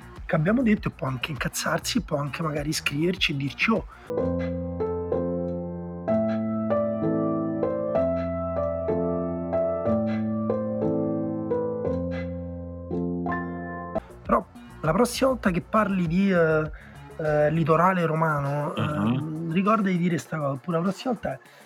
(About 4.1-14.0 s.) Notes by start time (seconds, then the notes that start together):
Already playing: A2 E3 C4 A4 B4 C5 D5
4.17 F2 C5
4.80 A4
5.12 F3 C4 A4 C5
6.08 A2 E5
6.70 D5
7.02 E3 C4 A4
7.63 C5
7.95 F2 E5
8.56 D5
8.88 F3 C4 A4
9.53 E5
9.86 A2 D5
10.50 C5
10.82 E3 C4 A4
11.50 B4
11.84 F2 C5
12.90 F3 C4 A4
13.26 F5 C6
13.32 A6
13.95 E5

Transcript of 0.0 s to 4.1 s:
che abbiamo detto e può anche incazzarsi, può anche magari scriverci e dirci oh,